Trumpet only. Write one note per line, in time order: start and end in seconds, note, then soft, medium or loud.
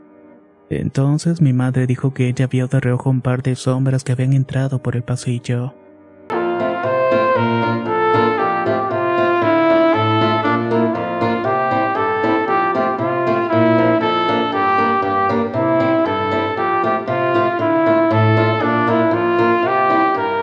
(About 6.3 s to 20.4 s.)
6.34 6.86 F4 medium
6.84 7.38 C5 loud
7.36 7.72 A#4 medium
7.87 8.40 A4 medium
8.38 8.65 G4 medium
8.66 8.91 G4 medium
8.90 9.44 F4 loud
9.42 9.95 E4 medium
9.93 10.42 A4 loud
10.43 10.55 D4 medium
10.71 10.95 E4 medium
10.93 11.46 F4 medium
11.45 11.97 G4 medium
11.96 12.46 A4 medium
12.47 12.73 G4 medium
12.74 12.97 G4 medium
12.98 13.46 F4 medium
13.49 13.97 E4 medium
14.01 14.49 A4 loud
14.53 15.00 G4 medium
15.03 15.28 G4 medium
15.55 16.07 E4 medium
16.06 16.57 A4 medium
16.57 16.83 G4 medium
16.85 16.96 G4 medium
17.09 17.56 F4 medium
17.60 18.14 E4 medium
18.12 18.63 A4 loud
18.62 18.91 D4 medium
18.89 19.15 E4 medium
19.13 19.68 F4 medium
19.67 20.17 G4 loud
20.17 20.42 A#4 medium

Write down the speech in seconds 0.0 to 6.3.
Entonces mi madre dijo que ella vio de reojo un par de sombras que habían entrado por el pasillo.